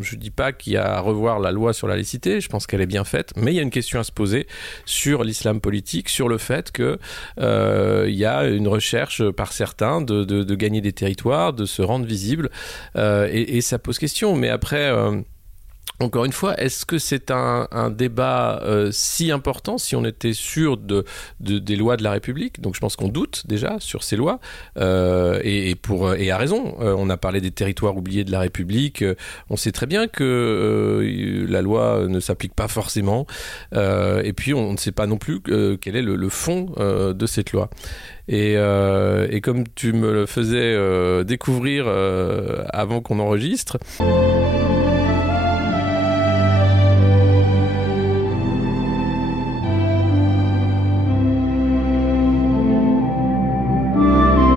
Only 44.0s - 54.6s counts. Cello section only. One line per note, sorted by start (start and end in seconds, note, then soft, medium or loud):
44.00 45.67 F2 medium
45.71 48.28 G2 medium
48.28 49.61 E2 soft
49.64 51.03 G2 soft
51.07 52.52 C3 soft
52.52 52.97 A3 soft
53.01 53.94 G3 soft
53.93 54.35 D4 medium
54.36 54.56 C4 medium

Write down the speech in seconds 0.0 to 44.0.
Je dis pas qu'il y a à revoir la loi sur la laïcité, je pense qu'elle est bien faite, mais il y a une question à se poser sur l'islam politique, sur le fait que euh, y a une recherche par certains de, gagner des territoires, de se rendre visible, et, et ça pose question. Mais après. Euh, encore une fois, est-ce que c'est un, un débat euh, si important si on était sûr de, de, des lois de la République? Donc je pense qu'on doute déjà sur ces lois euh, et, et, pour et à raison. Euh, on a parlé des territoires oubliés de la République. Euh, on sait très bien que euh, la loi ne s'applique pas forcément. et puis on ne sait pas non plus quel est le, le fond de cette loi. Et, euh, et, comme tu me le faisais euh, découvrir euh, avant qu'on enregistre,